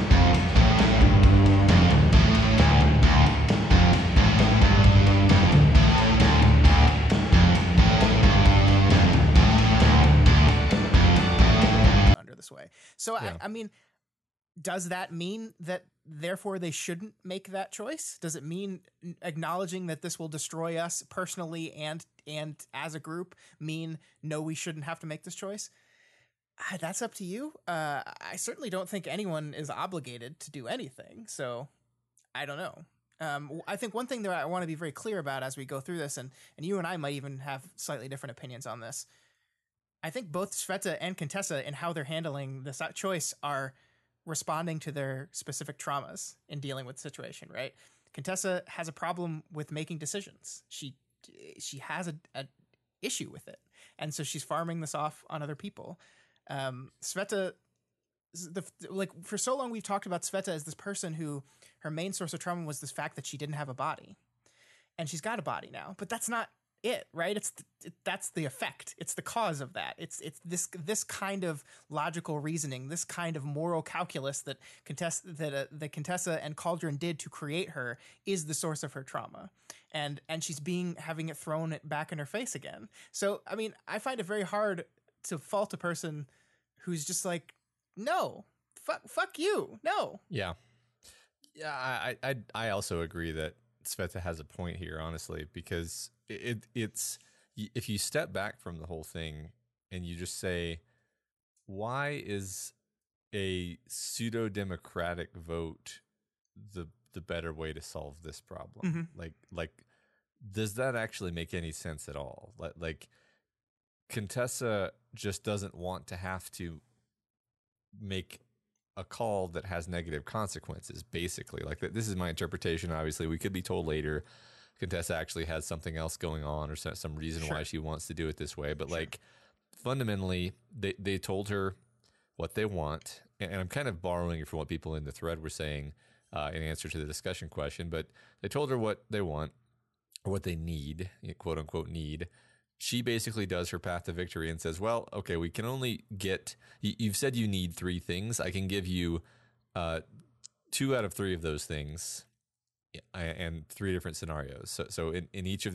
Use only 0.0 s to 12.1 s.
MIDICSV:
0, 0, Header, 1, 7, 480
1, 0, Start_track
1, 0, Tempo, 451467
1, 1316, Time_signature, 4, 2, 24, 8
1, 12907, End_track
2, 0, Start_track
2, 0, Title_t, "Tonewheel organ"
2, 0, Program_c, 0, 16
2, 10922, Note_on_c, 0, 66, 73
2, 10922, Note_on_c, 0, 69, 75
2, 10925, Note_on_c, 0, 62, 82
2, 10930, Note_on_c, 0, 74, 89
2, 11544, Note_off_c, 0, 66, 0
2, 11544, Note_off_c, 0, 69, 0
2, 11546, Note_off_c, 0, 62, 0
2, 11548, Note_off_c, 0, 74, 0
2, 11875, Note_on_c, 0, 66, 72
2, 11880, Note_on_c, 0, 69, 69
2, 11881, Note_on_c, 0, 62, 80
2, 11882, Note_on_c, 0, 74, 83
2, 12344, Note_off_c, 0, 66, 0
2, 12346, Note_off_c, 0, 69, 0
2, 12347, Note_off_c, 0, 62, 0
2, 12347, Note_off_c, 0, 74, 0
2, 12587, Note_on_c, 0, 62, 70
2, 12588, Note_on_c, 0, 66, 71
2, 12592, Note_on_c, 0, 74, 80
2, 12593, Note_on_c, 0, 69, 69
2, 12747, Note_off_c, 0, 62, 0
2, 12748, Note_off_c, 0, 66, 0
2, 12750, Note_off_c, 0, 69, 0
2, 12750, Note_off_c, 0, 74, 0
2, 12850, Note_on_c, 0, 66, 72
2, 12851, Note_on_c, 0, 62, 78
2, 12851, Note_on_c, 0, 76, 91
2, 12853, Note_on_c, 0, 69, 71
2, 12907, Note_off_c, 0, 62, 0
2, 12907, Note_off_c, 0, 66, 0
2, 12907, Note_off_c, 0, 69, 0
2, 12907, Note_off_c, 0, 76, 0
2, 12907, End_track
3, 0, Start_track
3, 0, Title_t, "Overdriven electric guitar"
3, 0, Program_c, 1, 29
3, 114, Note_on_c, 1, 41, 97
3, 348, Note_off_c, 1, 41, 0
3, 591, Note_on_c, 1, 45, 96
3, 1068, Note_off_c, 1, 45, 0
3, 1068, Note_on_c, 1, 43, 90
3, 1784, Note_off_c, 1, 43, 0
3, 1792, Note_on_c, 1, 41, 100
3, 2027, Note_off_c, 1, 41, 0
3, 2033, Note_on_c, 1, 38, 71
3, 2226, Note_off_c, 1, 38, 0
3, 2265, Note_on_c, 1, 45, 104
3, 2743, Note_off_c, 1, 45, 0
3, 2751, Note_on_c, 1, 38, 102
3, 2982, Note_off_c, 1, 38, 0
3, 2995, Note_on_c, 1, 38, 66
3, 3187, Note_off_c, 1, 38, 0
3, 3228, Note_on_c, 1, 38, 102
3, 3454, Note_off_c, 1, 38, 0
3, 3951, Note_on_c, 1, 41, 96
3, 4186, Note_off_c, 1, 41, 0
3, 4432, Note_on_c, 1, 45, 102
3, 4900, Note_off_c, 1, 45, 0
3, 4905, Note_on_c, 1, 43, 92
3, 5622, Note_off_c, 1, 43, 0
3, 5631, Note_on_c, 1, 41, 96
3, 5866, Note_off_c, 1, 41, 0
3, 5876, Note_on_c, 1, 38, 72
3, 6067, Note_off_c, 1, 38, 0
3, 6109, Note_on_c, 1, 45, 97
3, 6584, Note_off_c, 1, 45, 0
3, 6592, Note_on_c, 1, 38, 105
3, 6814, Note_off_c, 1, 38, 0
3, 6827, Note_on_c, 1, 38, 67
3, 7022, Note_off_c, 1, 38, 0
3, 7064, Note_on_c, 1, 38, 101
3, 7297, Note_off_c, 1, 38, 0
3, 7799, Note_on_c, 1, 41, 101
3, 8029, Note_off_c, 1, 41, 0
3, 8276, Note_on_c, 1, 45, 98
3, 8744, Note_off_c, 1, 45, 0
3, 8748, Note_on_c, 1, 43, 96
3, 9464, Note_off_c, 1, 43, 0
3, 9474, Note_on_c, 1, 41, 101
3, 9707, Note_off_c, 1, 41, 0
3, 9715, Note_on_c, 1, 38, 68
3, 9906, Note_off_c, 1, 38, 0
3, 9949, Note_on_c, 1, 45, 104
3, 10424, Note_off_c, 1, 45, 0
3, 10438, Note_on_c, 1, 38, 103
3, 10661, Note_off_c, 1, 38, 0
3, 10674, Note_on_c, 1, 38, 74
3, 10866, Note_off_c, 1, 38, 0
3, 10909, Note_on_c, 1, 38, 101
3, 11135, Note_off_c, 1, 38, 0
3, 11633, Note_on_c, 1, 41, 102
3, 11866, Note_off_c, 1, 41, 0
3, 12115, Note_on_c, 1, 45, 96
3, 12587, Note_off_c, 1, 45, 0
3, 12594, Note_on_c, 1, 43, 96
3, 12907, Note_off_c, 1, 43, 0
3, 12907, End_track
4, 0, Start_track
4, 0, Title_t, "Picked electric bass"
4, 0, Program_c, 2, 34
4, 119, Note_on_c, 2, 29, 86
4, 341, Note_off_c, 2, 29, 0
4, 594, Note_on_c, 2, 33, 87
4, 1041, Note_off_c, 2, 33, 0
4, 1071, Note_on_c, 2, 31, 85
4, 1751, Note_off_c, 2, 31, 0
4, 1791, Note_on_c, 2, 29, 92
4, 2016, Note_off_c, 2, 29, 0
4, 2024, Note_on_c, 2, 26, 74
4, 2252, Note_off_c, 2, 26, 0
4, 2265, Note_on_c, 2, 33, 89
4, 2716, Note_off_c, 2, 33, 0
4, 2753, Note_on_c, 2, 26, 89
4, 2977, Note_off_c, 2, 26, 0
4, 2988, Note_on_c, 2, 26, 79
4, 3214, Note_off_c, 2, 26, 0
4, 3223, Note_on_c, 2, 26, 88
4, 3452, Note_off_c, 2, 26, 0
4, 3944, Note_on_c, 2, 29, 91
4, 4172, Note_off_c, 2, 29, 0
4, 4430, Note_on_c, 2, 33, 84
4, 4878, Note_off_c, 2, 33, 0
4, 4904, Note_on_c, 2, 31, 87
4, 5587, Note_off_c, 2, 31, 0
4, 5635, Note_on_c, 2, 29, 86
4, 5858, Note_off_c, 2, 29, 0
4, 5878, Note_on_c, 2, 26, 74
4, 6100, Note_off_c, 2, 26, 0
4, 6108, Note_on_c, 2, 33, 84
4, 6558, Note_off_c, 2, 33, 0
4, 6591, Note_on_c, 2, 26, 86
4, 6816, Note_off_c, 2, 26, 0
4, 6836, Note_on_c, 2, 26, 74
4, 7058, Note_off_c, 2, 26, 0
4, 7071, Note_on_c, 2, 26, 88
4, 7296, Note_off_c, 2, 26, 0
4, 7789, Note_on_c, 2, 29, 90
4, 8015, Note_off_c, 2, 29, 0
4, 8271, Note_on_c, 2, 33, 87
4, 8719, Note_off_c, 2, 33, 0
4, 8747, Note_on_c, 2, 31, 88
4, 9428, Note_off_c, 2, 31, 0
4, 9457, Note_on_c, 2, 29, 87
4, 9688, Note_off_c, 2, 29, 0
4, 9702, Note_on_c, 2, 26, 76
4, 9931, Note_off_c, 2, 26, 0
4, 9948, Note_on_c, 2, 33, 90
4, 10397, Note_off_c, 2, 33, 0
4, 10425, Note_on_c, 2, 26, 91
4, 10652, Note_off_c, 2, 26, 0
4, 10659, Note_on_c, 2, 26, 75
4, 10889, Note_off_c, 2, 26, 0
4, 10908, Note_on_c, 2, 26, 93
4, 11134, Note_off_c, 2, 26, 0
4, 11632, Note_on_c, 2, 29, 89
4, 11856, Note_off_c, 2, 29, 0
4, 12106, Note_on_c, 2, 33, 83
4, 12556, Note_off_c, 2, 33, 0
4, 12589, Note_on_c, 2, 31, 90
4, 12907, Note_off_c, 2, 31, 0
4, 12907, End_track
5, 0, Start_track
5, 0, Title_t, "Muted overdriven electric guitar strokes"
5, 355, Note_on_c, 9, 29, 59
5, 461, Note_off_c, 9, 29, 0
5, 3467, Note_on_c, 9, 29, 56
5, 3573, Note_off_c, 9, 29, 0
5, 4190, Note_on_c, 9, 29, 58
5, 4296, Note_off_c, 9, 29, 0
5, 7310, Note_on_c, 9, 29, 55
5, 7416, Note_off_c, 9, 29, 0
5, 8038, Note_on_c, 9, 29, 57
5, 8144, Note_off_c, 9, 29, 0
5, 11148, Note_on_c, 9, 29, 61
5, 11254, Note_off_c, 9, 29, 0
5, 11880, Note_on_c, 9, 29, 56
5, 11987, Note_off_c, 9, 29, 0
5, 12907, End_track
6, 0, Start_track
6, 0, Title_t, "Muted picked electric bass strokes"
6, 358, Note_on_c, 9, 29, 39
6, 465, Note_off_c, 9, 29, 0
6, 3464, Note_on_c, 9, 29, 39
6, 3571, Note_off_c, 9, 29, 0
6, 4195, Note_on_c, 9, 29, 38
6, 4301, Note_off_c, 9, 29, 0
6, 7311, Note_on_c, 9, 29, 39
6, 7417, Note_off_c, 9, 29, 0
6, 8022, Note_on_c, 9, 29, 39
6, 8129, Note_off_c, 9, 29, 0
6, 11145, Note_on_c, 9, 29, 39
6, 11252, Note_off_c, 9, 29, 0
6, 11881, Note_on_c, 9, 29, 39
6, 11987, Note_off_c, 9, 29, 0
6, 12907, End_track
7, 0, Start_track
7, 0, Title_t, "Drums"
7, 117, Note_on_c, 9, 36, 104
7, 124, Note_on_c, 9, 51, 63
7, 224, Note_off_c, 9, 36, 0
7, 230, Note_off_c, 9, 51, 0
7, 364, Note_on_c, 9, 51, 84
7, 471, Note_off_c, 9, 51, 0
7, 500, Note_on_c, 9, 38, 30
7, 595, Note_on_c, 9, 36, 105
7, 599, Note_on_c, 9, 51, 69
7, 607, Note_off_c, 9, 38, 0
7, 702, Note_off_c, 9, 36, 0
7, 706, Note_off_c, 9, 51, 0
7, 833, Note_on_c, 9, 51, 84
7, 853, Note_on_c, 9, 38, 98
7, 940, Note_off_c, 9, 51, 0
7, 959, Note_off_c, 9, 38, 0
7, 1073, Note_on_c, 9, 36, 98
7, 1079, Note_on_c, 9, 51, 65
7, 1180, Note_off_c, 9, 36, 0
7, 1185, Note_off_c, 9, 51, 0
7, 1310, Note_on_c, 9, 51, 93
7, 1312, Note_on_c, 9, 36, 101
7, 1417, Note_off_c, 9, 51, 0
7, 1418, Note_off_c, 9, 36, 0
7, 1550, Note_on_c, 9, 51, 65
7, 1656, Note_off_c, 9, 51, 0
7, 1790, Note_on_c, 9, 51, 89
7, 1809, Note_on_c, 9, 38, 101
7, 1896, Note_off_c, 9, 51, 0
7, 1915, Note_off_c, 9, 38, 0
7, 1932, Note_on_c, 9, 38, 31
7, 2023, Note_on_c, 9, 51, 72
7, 2038, Note_off_c, 9, 38, 0
7, 2130, Note_off_c, 9, 51, 0
7, 2259, Note_on_c, 9, 51, 92
7, 2265, Note_on_c, 9, 36, 106
7, 2365, Note_off_c, 9, 51, 0
7, 2371, Note_off_c, 9, 36, 0
7, 2495, Note_on_c, 9, 51, 75
7, 2601, Note_off_c, 9, 51, 0
7, 2741, Note_on_c, 9, 51, 94
7, 2760, Note_on_c, 9, 38, 109
7, 2847, Note_off_c, 9, 51, 0
7, 2866, Note_off_c, 9, 38, 0
7, 2981, Note_on_c, 9, 51, 71
7, 3087, Note_off_c, 9, 51, 0
7, 3217, Note_on_c, 9, 51, 92
7, 3222, Note_on_c, 9, 36, 103
7, 3323, Note_off_c, 9, 51, 0
7, 3329, Note_off_c, 9, 36, 0
7, 3468, Note_on_c, 9, 51, 65
7, 3575, Note_off_c, 9, 51, 0
7, 3704, Note_on_c, 9, 51, 83
7, 3723, Note_on_c, 9, 38, 101
7, 3810, Note_off_c, 9, 51, 0
7, 3829, Note_off_c, 9, 38, 0
7, 3943, Note_on_c, 9, 51, 65
7, 3945, Note_on_c, 9, 36, 104
7, 4049, Note_off_c, 9, 51, 0
7, 4051, Note_off_c, 9, 36, 0
7, 4179, Note_on_c, 9, 51, 91
7, 4285, Note_off_c, 9, 51, 0
7, 4426, Note_on_c, 9, 36, 104
7, 4426, Note_on_c, 9, 51, 69
7, 4532, Note_off_c, 9, 36, 0
7, 4533, Note_off_c, 9, 51, 0
7, 4661, Note_on_c, 9, 51, 82
7, 4681, Note_on_c, 9, 38, 99
7, 4768, Note_off_c, 9, 51, 0
7, 4787, Note_off_c, 9, 38, 0
7, 4907, Note_on_c, 9, 36, 103
7, 4908, Note_on_c, 9, 51, 65
7, 5013, Note_off_c, 9, 36, 0
7, 5014, Note_off_c, 9, 51, 0
7, 5145, Note_on_c, 9, 51, 85
7, 5149, Note_on_c, 9, 36, 102
7, 5252, Note_off_c, 9, 51, 0
7, 5256, Note_off_c, 9, 36, 0
7, 5385, Note_on_c, 9, 51, 64
7, 5491, Note_off_c, 9, 51, 0
7, 5625, Note_on_c, 9, 51, 83
7, 5644, Note_on_c, 9, 38, 100
7, 5731, Note_off_c, 9, 51, 0
7, 5750, Note_off_c, 9, 38, 0
7, 5868, Note_on_c, 9, 51, 70
7, 5975, Note_off_c, 9, 51, 0
7, 6111, Note_on_c, 9, 36, 95
7, 6115, Note_on_c, 9, 51, 89
7, 6217, Note_off_c, 9, 36, 0
7, 6221, Note_off_c, 9, 51, 0
7, 6253, Note_on_c, 9, 38, 29
7, 6355, Note_on_c, 9, 51, 72
7, 6359, Note_off_c, 9, 38, 0
7, 6461, Note_off_c, 9, 51, 0
7, 6589, Note_on_c, 9, 51, 97
7, 6608, Note_on_c, 9, 38, 104
7, 6695, Note_off_c, 9, 51, 0
7, 6714, Note_off_c, 9, 38, 0
7, 6828, Note_on_c, 9, 51, 65
7, 6935, Note_off_c, 9, 51, 0
7, 7071, Note_on_c, 9, 36, 103
7, 7072, Note_on_c, 9, 51, 98
7, 7177, Note_off_c, 9, 36, 0
7, 7178, Note_off_c, 9, 51, 0
7, 7308, Note_on_c, 9, 51, 64
7, 7415, Note_off_c, 9, 51, 0
7, 7546, Note_on_c, 9, 51, 83
7, 7566, Note_on_c, 9, 38, 98
7, 7653, Note_off_c, 9, 51, 0
7, 7672, Note_off_c, 9, 38, 0
7, 7690, Note_on_c, 9, 38, 30
7, 7787, Note_on_c, 9, 51, 71
7, 7788, Note_on_c, 9, 36, 105
7, 7796, Note_off_c, 9, 38, 0
7, 7894, Note_off_c, 9, 51, 0
7, 7895, Note_off_c, 9, 36, 0
7, 8028, Note_on_c, 9, 51, 88
7, 8134, Note_off_c, 9, 51, 0
7, 8266, Note_on_c, 9, 51, 69
7, 8269, Note_on_c, 9, 36, 109
7, 8373, Note_off_c, 9, 51, 0
7, 8375, Note_off_c, 9, 36, 0
7, 8512, Note_on_c, 9, 51, 83
7, 8531, Note_on_c, 9, 38, 106
7, 8618, Note_off_c, 9, 51, 0
7, 8637, Note_off_c, 9, 38, 0
7, 8752, Note_on_c, 9, 36, 98
7, 8759, Note_on_c, 9, 51, 64
7, 8858, Note_off_c, 9, 36, 0
7, 8865, Note_off_c, 9, 51, 0
7, 8988, Note_on_c, 9, 51, 91
7, 8991, Note_on_c, 9, 36, 97
7, 9094, Note_off_c, 9, 51, 0
7, 9097, Note_off_c, 9, 36, 0
7, 9227, Note_on_c, 9, 51, 64
7, 9333, Note_off_c, 9, 51, 0
7, 9464, Note_on_c, 9, 51, 82
7, 9483, Note_on_c, 9, 38, 107
7, 9571, Note_off_c, 9, 51, 0
7, 9590, Note_off_c, 9, 38, 0
7, 9707, Note_on_c, 9, 51, 67
7, 9813, Note_off_c, 9, 51, 0
7, 9945, Note_on_c, 9, 51, 96
7, 9948, Note_on_c, 9, 36, 101
7, 10051, Note_off_c, 9, 51, 0
7, 10054, Note_off_c, 9, 36, 0
7, 10085, Note_on_c, 9, 38, 30
7, 10188, Note_on_c, 9, 51, 76
7, 10191, Note_off_c, 9, 38, 0
7, 10294, Note_off_c, 9, 51, 0
7, 10419, Note_on_c, 9, 51, 91
7, 10438, Note_on_c, 9, 38, 104
7, 10525, Note_off_c, 9, 51, 0
7, 10544, Note_off_c, 9, 38, 0
7, 10669, Note_on_c, 9, 51, 71
7, 10776, Note_off_c, 9, 51, 0
7, 10906, Note_on_c, 9, 51, 99
7, 10909, Note_on_c, 9, 36, 105
7, 11013, Note_off_c, 9, 51, 0
7, 11016, Note_off_c, 9, 36, 0
7, 11145, Note_on_c, 9, 51, 72
7, 11251, Note_off_c, 9, 51, 0
7, 11383, Note_on_c, 9, 51, 91
7, 11402, Note_on_c, 9, 38, 102
7, 11489, Note_off_c, 9, 51, 0
7, 11508, Note_off_c, 9, 38, 0
7, 11629, Note_on_c, 9, 36, 104
7, 11632, Note_on_c, 9, 51, 72
7, 11736, Note_off_c, 9, 36, 0
7, 11738, Note_off_c, 9, 51, 0
7, 11867, Note_on_c, 9, 51, 93
7, 11973, Note_off_c, 9, 51, 0
7, 12105, Note_on_c, 9, 51, 69
7, 12108, Note_on_c, 9, 36, 107
7, 12211, Note_off_c, 9, 51, 0
7, 12214, Note_off_c, 9, 36, 0
7, 12348, Note_on_c, 9, 51, 85
7, 12368, Note_on_c, 9, 38, 105
7, 12455, Note_off_c, 9, 51, 0
7, 12474, Note_off_c, 9, 38, 0
7, 12586, Note_on_c, 9, 51, 67
7, 12589, Note_on_c, 9, 36, 96
7, 12692, Note_off_c, 9, 51, 0
7, 12695, Note_off_c, 9, 36, 0
7, 12830, Note_on_c, 9, 36, 105
7, 12832, Note_on_c, 9, 51, 84
7, 12907, Note_off_c, 9, 36, 0
7, 12907, Note_off_c, 9, 51, 0
7, 12907, End_track
0, 0, End_of_file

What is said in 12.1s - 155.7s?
under this way. So Yeah. I, I mean does that mean that therefore they shouldn't make that choice does it mean acknowledging that this will destroy us personally and and as a group mean no we shouldn't have to make this choice that's up to you uh, i certainly don't think anyone is obligated to do anything so i don't know um, I think one thing that I want to be very clear about as we go through this, and, and you and I might even have slightly different opinions on this. I think both Sveta and Contessa, in how they're handling this choice, are responding to their specific traumas in dealing with the situation, right? Contessa has a problem with making decisions. She she has a, a issue with it, and so she's farming this off on other people. Um, Sveta, the like for so long we've talked about Sveta as this person who her main source of trauma was this fact that she didn't have a body, and she's got a body now, but that's not it, right? It's it, that's the effect. It's the cause of that. It's it's this this kind of logical reasoning, this kind of moral calculus that Contessa that uh, Contessa and Cauldron did to create her is the source of her trauma, and and she's being having it thrown back in her face again. So I mean, I find it very hard to fault a person who's just like, no, fuck, fuck you, no. Yeah. Yeah, I, I I also agree that Sveta has a point here, honestly, because it it's if you step back from the whole thing and you just say, why is a pseudo democratic vote the the better way to solve this problem? Mm-hmm. Like like does that actually make any sense at all? Like like Contessa just doesn't want to have to make a call that has negative consequences. Basically, like this is my interpretation. Obviously, we could be told later. Contessa actually has something else going on, or some reason Sure. why she wants to do it this way. But like fundamentally, they they told her what they want, and I'm kind of borrowing it from what people in the thread were saying uh, in answer to the discussion question. But they told her what they want or what they need, quote unquote need. She basically does her path to victory and says, "Well, okay, we can only get. You, you've said you need three things. I can give you uh, two out of three of those things." And three different scenarios. So, so in, in each of